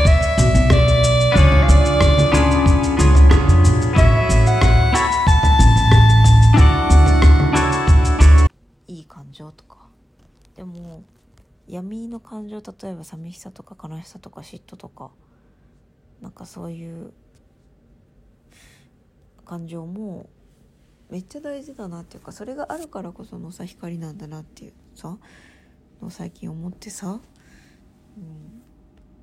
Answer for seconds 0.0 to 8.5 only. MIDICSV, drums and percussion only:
0, 0, Header, 1, 2, 480
1, 0, Start_track
1, 0, Key_signature, 3, "major"
1, 0, Tempo, 652174
1, 997, Time_signature, 4, 2, 24, 8
1, 6236, End_track
2, 0, Start_track
2, 0, Title_t, "Drums"
2, 38, Note_on_c, 9, 36, 115
2, 43, Note_on_c, 9, 69, 48
2, 112, Note_off_c, 9, 36, 0
2, 116, Note_off_c, 9, 69, 0
2, 165, Note_on_c, 9, 69, 33
2, 239, Note_off_c, 9, 69, 0
2, 283, Note_on_c, 9, 69, 88
2, 356, Note_off_c, 9, 69, 0
2, 406, Note_on_c, 9, 69, 37
2, 479, Note_off_c, 9, 69, 0
2, 516, Note_on_c, 9, 37, 107
2, 516, Note_on_c, 9, 45, 73
2, 518, Note_on_c, 9, 36, 111
2, 523, Note_on_c, 9, 69, 44
2, 590, Note_off_c, 9, 37, 0
2, 590, Note_off_c, 9, 45, 0
2, 592, Note_off_c, 9, 36, 0
2, 597, Note_off_c, 9, 69, 0
2, 647, Note_on_c, 9, 69, 30
2, 720, Note_off_c, 9, 69, 0
2, 764, Note_on_c, 9, 69, 85
2, 838, Note_off_c, 9, 69, 0
2, 886, Note_on_c, 9, 69, 37
2, 960, Note_off_c, 9, 69, 0
2, 998, Note_on_c, 9, 36, 98
2, 1004, Note_on_c, 9, 69, 43
2, 1072, Note_off_c, 9, 36, 0
2, 1077, Note_off_c, 9, 69, 0
2, 1119, Note_on_c, 9, 45, 71
2, 1193, Note_off_c, 9, 45, 0
2, 1244, Note_on_c, 9, 69, 84
2, 1317, Note_off_c, 9, 69, 0
2, 1365, Note_on_c, 9, 69, 33
2, 1439, Note_off_c, 9, 69, 0
2, 1476, Note_on_c, 9, 37, 99
2, 1478, Note_on_c, 9, 36, 104
2, 1483, Note_on_c, 9, 69, 47
2, 1550, Note_off_c, 9, 37, 0
2, 1551, Note_off_c, 9, 36, 0
2, 1557, Note_off_c, 9, 69, 0
2, 1602, Note_on_c, 9, 64, 72
2, 1608, Note_on_c, 9, 69, 32
2, 1675, Note_off_c, 9, 64, 0
2, 1682, Note_off_c, 9, 69, 0
2, 1717, Note_on_c, 9, 45, 72
2, 1718, Note_on_c, 9, 64, 69
2, 1724, Note_on_c, 9, 69, 76
2, 1791, Note_off_c, 9, 45, 0
2, 1792, Note_off_c, 9, 64, 0
2, 1798, Note_off_c, 9, 69, 0
2, 1848, Note_on_c, 9, 69, 35
2, 1921, Note_off_c, 9, 69, 0
2, 1957, Note_on_c, 9, 36, 110
2, 1965, Note_on_c, 9, 69, 43
2, 2031, Note_off_c, 9, 36, 0
2, 2039, Note_off_c, 9, 69, 0
2, 2086, Note_on_c, 9, 69, 32
2, 2160, Note_off_c, 9, 69, 0
2, 2203, Note_on_c, 9, 69, 83
2, 2277, Note_off_c, 9, 69, 0
2, 2319, Note_on_c, 9, 45, 75
2, 2326, Note_on_c, 9, 69, 37
2, 2393, Note_off_c, 9, 45, 0
2, 2400, Note_off_c, 9, 69, 0
2, 2437, Note_on_c, 9, 36, 99
2, 2437, Note_on_c, 9, 37, 106
2, 2444, Note_on_c, 9, 69, 46
2, 2510, Note_off_c, 9, 37, 0
2, 2511, Note_off_c, 9, 36, 0
2, 2517, Note_off_c, 9, 69, 0
2, 2567, Note_on_c, 9, 69, 31
2, 2641, Note_off_c, 9, 69, 0
2, 2685, Note_on_c, 9, 69, 76
2, 2758, Note_off_c, 9, 69, 0
2, 2809, Note_on_c, 9, 69, 34
2, 2882, Note_off_c, 9, 69, 0
2, 2917, Note_on_c, 9, 36, 103
2, 2925, Note_on_c, 9, 69, 44
2, 2991, Note_off_c, 9, 36, 0
2, 2998, Note_off_c, 9, 69, 0
2, 3165, Note_on_c, 9, 69, 83
2, 3238, Note_off_c, 9, 69, 0
2, 3287, Note_on_c, 9, 69, 31
2, 3361, Note_off_c, 9, 69, 0
2, 3397, Note_on_c, 9, 36, 106
2, 3397, Note_on_c, 9, 37, 95
2, 3397, Note_on_c, 9, 45, 76
2, 3403, Note_on_c, 9, 69, 42
2, 3470, Note_off_c, 9, 37, 0
2, 3470, Note_off_c, 9, 45, 0
2, 3471, Note_off_c, 9, 36, 0
2, 3477, Note_off_c, 9, 69, 0
2, 3645, Note_on_c, 9, 69, 80
2, 3718, Note_off_c, 9, 69, 0
2, 3767, Note_on_c, 9, 69, 35
2, 3840, Note_off_c, 9, 69, 0
2, 3877, Note_on_c, 9, 36, 107
2, 3884, Note_on_c, 9, 69, 43
2, 3950, Note_off_c, 9, 36, 0
2, 3958, Note_off_c, 9, 69, 0
2, 3998, Note_on_c, 9, 45, 76
2, 4005, Note_on_c, 9, 69, 32
2, 4072, Note_off_c, 9, 45, 0
2, 4079, Note_off_c, 9, 69, 0
2, 4123, Note_on_c, 9, 69, 82
2, 4196, Note_off_c, 9, 69, 0
2, 4244, Note_on_c, 9, 69, 36
2, 4318, Note_off_c, 9, 69, 0
2, 4354, Note_on_c, 9, 37, 95
2, 4357, Note_on_c, 9, 36, 104
2, 4361, Note_on_c, 9, 69, 43
2, 4427, Note_off_c, 9, 37, 0
2, 4430, Note_off_c, 9, 36, 0
2, 4434, Note_off_c, 9, 69, 0
2, 4484, Note_on_c, 9, 69, 30
2, 4557, Note_off_c, 9, 69, 0
2, 4595, Note_on_c, 9, 45, 77
2, 4602, Note_on_c, 9, 69, 82
2, 4669, Note_off_c, 9, 45, 0
2, 4676, Note_off_c, 9, 69, 0
2, 4725, Note_on_c, 9, 69, 33
2, 4799, Note_off_c, 9, 69, 0
2, 4837, Note_on_c, 9, 36, 93
2, 4843, Note_on_c, 9, 69, 42
2, 4911, Note_off_c, 9, 36, 0
2, 4916, Note_off_c, 9, 69, 0
2, 5082, Note_on_c, 9, 69, 75
2, 5156, Note_off_c, 9, 69, 0
2, 5198, Note_on_c, 9, 45, 76
2, 5205, Note_on_c, 9, 69, 33
2, 5272, Note_off_c, 9, 45, 0
2, 5279, Note_off_c, 9, 69, 0
2, 5315, Note_on_c, 9, 37, 99
2, 5317, Note_on_c, 9, 36, 102
2, 5322, Note_on_c, 9, 69, 44
2, 5389, Note_off_c, 9, 37, 0
2, 5391, Note_off_c, 9, 36, 0
2, 5396, Note_off_c, 9, 69, 0
2, 5445, Note_on_c, 9, 64, 80
2, 5518, Note_off_c, 9, 64, 0
2, 5556, Note_on_c, 9, 64, 67
2, 5563, Note_on_c, 9, 69, 72
2, 5630, Note_off_c, 9, 64, 0
2, 5636, Note_off_c, 9, 69, 0
2, 5684, Note_on_c, 9, 69, 35
2, 5758, Note_off_c, 9, 69, 0
2, 5794, Note_on_c, 9, 45, 75
2, 5797, Note_on_c, 9, 36, 104
2, 5801, Note_on_c, 9, 69, 42
2, 5868, Note_off_c, 9, 45, 0
2, 5871, Note_off_c, 9, 36, 0
2, 5875, Note_off_c, 9, 69, 0
2, 5924, Note_on_c, 9, 69, 32
2, 5998, Note_off_c, 9, 69, 0
2, 6042, Note_on_c, 9, 69, 75
2, 6115, Note_off_c, 9, 69, 0
2, 6165, Note_on_c, 9, 69, 34
2, 6236, Note_off_c, 9, 69, 0
2, 6236, End_track
0, 0, End_of_file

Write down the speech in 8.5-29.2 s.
いい感情とか。でも闇の感情例えば寂しさとか悲しさとか嫉妬とかなんかそういう感情もめっちゃ大事だなっていうかそれがあるからこそのさ光なんだなっていうさの最近思ってさ、う